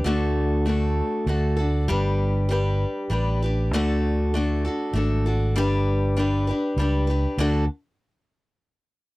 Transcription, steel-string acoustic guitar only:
X:1
M:3/4
L:1/8
Q:1/4=98
K:D
V:1 name="Steel-string acoustic guitar"
[D,A,DFA]2 [A,DFA]2 [A,DFA] [DFA] | [G,DGB]2 [G,DGB]2 [G,DGB] [DGB] | [D,A,DFA]2 [A,DFA] [DFA] [A,DFA] [DFA] | [G,DGB]2 [G,DGB] [DGB] [G,DGB] [DGB] |
[D,A,DFA] z4 z |]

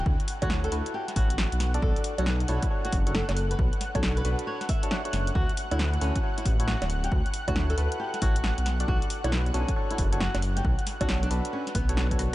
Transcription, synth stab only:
X:1
M:4/4
L:1/16
Q:"Swing 16ths" 1/4=136
K:Bm
V:1 name="Synth stab"
z3 [EFAc]3 [EFAB]4 [EFAc] z4 [DFAd]- | [DFAd]3 [DFAc] z2 [DFAc]2 [DFAc]3 [DFAc] z4 | z3 [DFAc]3 [DFAB]4 z [DFAc]2 [DFAc]3 | z3 [EFAc] z2 [EFAc]2 [EFAc]3 [EFAc] z4 |
z3 [EFAc]3 [EFAB]4 [EFAc] z4 [DFAd]- | [DFAd]3 [DFAc] z2 [DFAc]2 [DFAc]3 [DFAc] z4 | z3 [DFAc]3 [DFAB]4 z [DFAc]2 [DFAc]3 |]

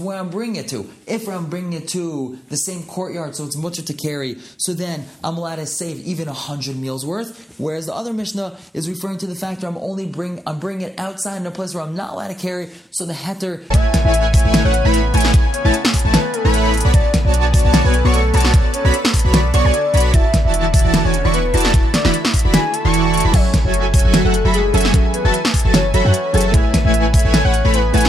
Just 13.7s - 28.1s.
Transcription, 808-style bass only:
X:1
M:4/4
L:1/16
Q:"Swing 16ths" 1/4=150
K:A
V:1 name="808-style bass" clef=bass
A,,, z2 A,,,4 A,,,2 A,,,2 A,,,3 A,,,2 | A,,, z2 A,,, z3 A,,, z3 A,,,4 B,,, | B,,, z2 B,,,4 B,,,2 B,,,2 B,,,3 B,,,2 | B,,, z2 B,,, z3 B,,,3 B,,, B,,, z2 B,,,2 |
E,,, z2 E,,,4 E,,,2 E,,,2 E,,,3 E,,,2 | E,,, z2 E,,, z3 E,,, z3 E,,,4 E,,, | F,,, z2 F,,,4 F,,,2 F,,,2 F,,,3 F,,,2 | F,,, z2 F,,, z3 F,,,3 F,,, F,, z2 F,,,2 |
A,,, z2 A,,,4 A,,,2 A,,,2 A,,,3 A,,,2 |]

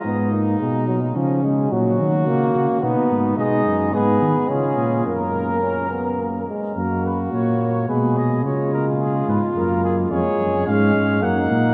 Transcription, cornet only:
X:1
M:3/4
L:1/8
Q:1/4=108
K:Abdor
V:1 name="Cornet"
z6 | z6 | [K:F#] d2 B2 G2 | A4- A z |
A B c c B d | c A G B A G | c2 e2 f2 |]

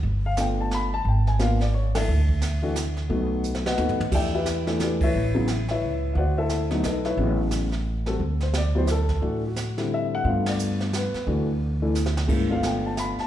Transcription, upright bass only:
X:1
M:3/4
L:1/8
Q:"Swing" 1/4=176
K:G
V:1 name="Upright bass" clef=bass
G,,,6 | ^G,,,6 | D,,6 | B,,,4 ^D,,2 |
E,,6 | A,,,4 ^C,,2 | D,,4 B,,,2 | A,,,6 |
D,,6 | A,,6 | G,,4- G,, z | D,,6 |
G,,,4- G,,, z |]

